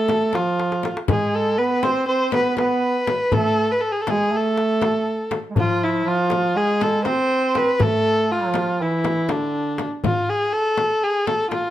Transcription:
Already playing: A3 A4
0.08 darbuka tek, frame drum
0.33 F3 F4, darbuka tek, frame drum
0.60 darbuka tek
0.72 darbuka ka
0.83 darbuka tek, frame drum
0.97 darbuka ka
1.08 G#3 G#4, frame drum, darbuka dum
1.35 A4
1.58 B3 B4
1.83 C4 C5, darbuka tek, frame drum
2.07 C4 C5, darbuka ka
2.32 B3 B4, darbuka tek, frame drum
2.57 B3 B4, darbuka tek, frame drum
3.07 darbuka tek, frame drum
3.32 A3 A4, darbuka dum, frame drum
3.71 B4
3.80 A4
3.92 G#4
4.01 A4
4.07 G#3 G#4, darbuka tek, frame drum
4.31 A3, darbuka ka
4.36 A4
4.57 darbuka tek
4.82 darbuka tek, frame drum
5.31 darbuka tek, frame drum
5.50 G#3
5.55 F3, darbuka dum, frame drum
5.60 F4
5.83 E4
6.05 F3 F4
6.30 darbuka tek, frame drum
6.55 G#3 G#4, darbuka ka
6.81 A4, darbuka tek, frame drum
7.05 C4 C5, darbuka tek, frame drum
7.55 B4, darbuka tek, frame drum
7.80 A3 A4, frame drum, darbuka dum
8.30 F3 F4, darbuka ka
8.54 darbuka tek, frame drum
8.80 E3 E4, darbuka ka
9.04 darbuka tek, frame drum
9.29 D3 D4, darbuka tek, frame drum
9.78 darbuka tek, frame drum
10.04 F4, darbuka dum, frame drum
10.29 G#4
10.52 A4, darbuka ka
10.77 darbuka tek, frame drum
11.03 G#4
11.27 A4, darbuka tek, frame drum
11.51 F4, darbuka tek, frame drum

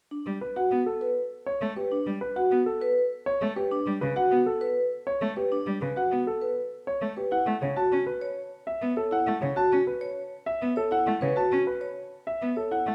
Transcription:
0.11 D4
0.26 G3
0.41 B4
0.56 F#4 F#5
0.71 B3
0.86 A4
1.01 B4
1.46 C#5
1.61 A3
1.76 G4 B4
1.91 D4
2.06 G3
2.21 B4
2.36 F#4 F#5
2.51 B3
2.66 A4
2.81 B4
3.26 C#5
3.41 A3
3.56 G4 B4
3.71 D4
3.86 G3
4.01 C#3 B4
4.16 F#4 F#5
4.31 B3
4.46 A4
4.61 B4
5.07 C#5
5.21 A3
5.37 G4 B4
5.52 D4
5.66 G3
5.81 C#3 B4
5.96 F#4 F#5
6.11 B3
6.27 A4
6.42 B4
6.87 C#5
7.02 A3
7.17 G4 B4
7.31 E4 F#5
7.46 A3
7.62 C#3 C#5
7.76 F#4 A5
7.92 C#4
8.07 B4
8.21 C#5
8.67 E5
8.82 B3
8.96 A4 C#5
9.11 E4 F#5
9.27 A3
9.42 C#3 C#5
9.56 F#4 A5
9.72 C#4
9.87 B4
10.01 C#5
10.46 E5
10.62 B3
10.76 A4 C#5
10.91 E4 F#5
11.06 A3
11.21 C#3 B4 C#5
11.36 F#4 A5
11.52 C#4
11.67 B4
11.81 C#5
12.27 E5
12.42 B3
12.56 A4 C#5
12.71 E4 F#5
12.86 A3

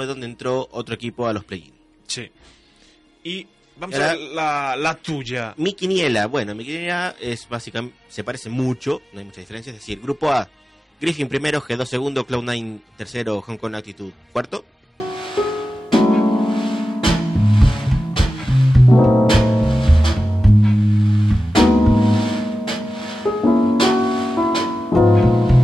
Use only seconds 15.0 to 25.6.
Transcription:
Already playing: F#3 A#3 B3 C#4 D#4 F4 F#4
15.37 G#4
15.92 F#3 G#3 A3 C#4 E4, brush sweep, snare
17.03 E3, brush sweep, snare
17.35 G#2
17.61 C#3
17.91 E3
18.16 D#3, brush sweep, snare
18.47 C3
18.75 B2
18.88 F#3 A3
18.94 B3 C4
18.99 D#4
19.04 A#2
19.29 brush sweep, snare
19.33 A2
19.60 C2
19.87 D#2
20.04 snare
20.16 F#2
20.41 G#2, brush sweep
21.30 E2
21.55 D#2 F#3 G#3 A#3 B3 D#4, brush sweep, snare
21.86 G#2
22.67 brush sweep, snare
23.25 G#4
23.43 A#3 C#4 E4
23.80 F#4, brush sweep, snare
24.37 E4
24.54 snare
24.92 G#2 F3 G#3 B3 D#4, brush sweep
24.96 F4
25.22 A#2
25.49 B2

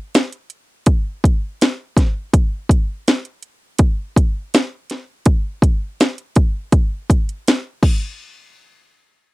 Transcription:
0.15 snare, closed hi-hat
0.32 closed hi-hat
0.50 closed hi-hat
0.86 kick, closed hi-hat
1.24 kick, closed hi-hat
1.61 snare, closed hi-hat
1.97 kick, snare, closed hi-hat
2.33 kick, closed hi-hat
2.69 kick, closed hi-hat
3.08 snare, closed hi-hat
3.25 closed hi-hat
3.43 closed hi-hat
3.79 kick, closed hi-hat
4.16 kick, closed hi-hat
4.54 snare, closed hi-hat
4.90 snare, closed hi-hat
5.26 kick, closed hi-hat
5.62 kick, closed hi-hat
6.00 snare, closed hi-hat
6.18 closed hi-hat
6.36 kick, closed hi-hat
6.72 kick, closed hi-hat
7.10 kick, closed hi-hat
7.29 closed hi-hat
7.48 snare, closed hi-hat
7.83 kick, crash

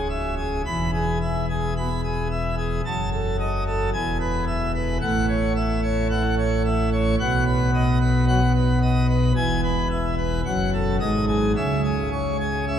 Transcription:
Already playing: C#1 C#2
0.10 E5
0.38 G#4
0.66 E1 E2 B5
0.94 G#4
1.22 E5
1.50 G#4
1.77 B2 B5
2.04 G#4
2.31 E5
2.58 G#4
2.86 F#1 F#2 A5
3.12 A4
3.40 D#5
3.67 A4
3.93 E1 E2 G#5
4.21 B4
4.47 E5
4.75 B4
5.02 A1 A2 F#5
5.29 C#5
5.56 E5
5.83 C#5
6.10 E3 F#5
6.38 C#5
6.65 E5
6.92 C#5
7.20 B1 B2 F#5
7.47 B4
7.74 D#5
8.01 B4
8.28 F#3 F#5
8.55 B4
8.83 D#5
9.09 B4
9.36 E1 E2 G#5
9.64 B4
9.91 E5
10.18 B4
10.45 F#1 F#2 F#5
10.73 A4
11.00 G#1 G#2 D#5
11.28 G#4
11.56 C#2 C#3 E5
11.84 G#4
12.12 C#5
12.40 G#4
12.68 C#4 E5

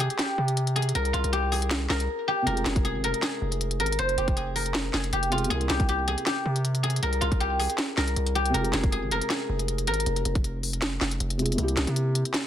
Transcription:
Already playing: F4 A#4
0.00 G#4, closed hi-hat
0.10 closed hi-hat
0.19 G4, snare, clap, closed hi-hat
0.38 C3
0.48 closed hi-hat
0.57 closed hi-hat
0.67 closed hi-hat
0.76 G#4, closed hi-hat
0.82 closed hi-hat
0.89 closed hi-hat
0.95 C2 A#4, closed hi-hat
1.05 closed hi-hat
1.13 C2 F4, closed hi-hat
1.24 C2, closed hi-hat
1.33 G4, closed hi-hat
1.52 G#4, open hi-hat
1.62 closed hi-hat
1.71 snare, clap, closed hi-hat
1.90 C2 A#4, snare, clap
2.00 closed hi-hat
2.28 G4
2.42 C3 G#3
2.47 F1 F4 A#4, closed hi-hat
2.52 G#4
2.57 closed hi-hat
2.66 F1 G#4, snare, clap, closed hi-hat
2.76 kick, closed hi-hat
2.85 G#4, closed hi-hat
2.95 G#1
3.04 F1 A#4, closed hi-hat
3.14 closed hi-hat
3.22 G#4, snare, clap, closed hi-hat
3.42 F1
3.52 closed hi-hat
3.61 closed hi-hat
3.71 closed hi-hat
3.80 G#1 A#4, closed hi-hat
3.86 closed hi-hat
3.92 closed hi-hat
3.99 F1 C5, closed hi-hat
4.09 closed hi-hat
4.18 F1 G4, closed hi-hat
4.28 kick, closed hi-hat
4.37 G#4, closed hi-hat
4.56 A#4, open hi-hat
4.66 closed hi-hat
4.75 snare, clap, closed hi-hat
4.94 F1 G#4, snare, clap
5.04 closed hi-hat
5.13 F1 G4, closed hi-hat
5.23 closed hi-hat
5.30 C3 G#3 F4, closed hi-hat
5.35 G#4, closed hi-hat
5.44 C3, closed hi-hat
5.49 C2 A#3 E4 G#4, closed hi-hat
5.55 A#4
5.61 closed hi-hat
5.70 C2 G4, snare, clap, closed hi-hat
5.80 kick, closed hi-hat
5.89 G4, closed hi-hat
6.08 G#4, closed hi-hat
6.18 closed hi-hat
6.26 G4, snare, clap, closed hi-hat
6.46 C3
6.56 closed hi-hat
6.65 closed hi-hat
6.75 closed hi-hat
6.83 G#4, closed hi-hat
6.90 closed hi-hat
6.96 closed hi-hat
7.03 C2 A#4, closed hi-hat
7.13 closed hi-hat
7.21 C2 F4, closed hi-hat
7.32 kick, closed hi-hat
7.40 G4, closed hi-hat
7.59 G#4, open hi-hat
7.70 closed hi-hat
7.78 snare, clap, closed hi-hat
7.97 C2 A#4, snare, clap
8.08 closed hi-hat
8.16 C2, closed hi-hat
8.27 closed hi-hat
8.35 G4, closed hi-hat
8.46 closed hi-hat
8.50 C3 G#3
8.54 F1 F4 A#4, closed hi-hat
8.60 G#4
8.65 closed hi-hat
8.73 F1 G#4, snare, clap, closed hi-hat
8.84 kick, closed hi-hat
8.92 G#4, closed hi-hat
9.03 G#1
9.11 F1 A#4, closed hi-hat
9.21 closed hi-hat
9.30 G#4, snare, clap, closed hi-hat
9.49 F1
9.59 closed hi-hat
9.68 closed hi-hat
9.78 closed hi-hat
9.87 G#1 A#4, closed hi-hat
9.94 closed hi-hat
10.00 closed hi-hat
10.06 F1, closed hi-hat
10.16 closed hi-hat
10.25 F1, closed hi-hat
10.35 kick, closed hi-hat
10.44 closed hi-hat
10.63 open hi-hat
10.73 closed hi-hat
10.82 snare, clap, closed hi-hat
11.01 F1, snare, clap
11.11 closed hi-hat
11.20 F1, closed hi-hat
11.30 closed hi-hat
11.37 C3 G#3 F4, closed hi-hat
11.42 G#4, closed hi-hat
11.52 C3, closed hi-hat
11.57 C2 A#3 E4, closed hi-hat
11.63 G4
11.68 closed hi-hat
11.77 C2, snare, clap, closed hi-hat
11.87 C3, closed hi-hat
11.96 closed hi-hat
12.15 closed hi-hat
12.25 closed hi-hat
12.34 snare, clap, closed hi-hat

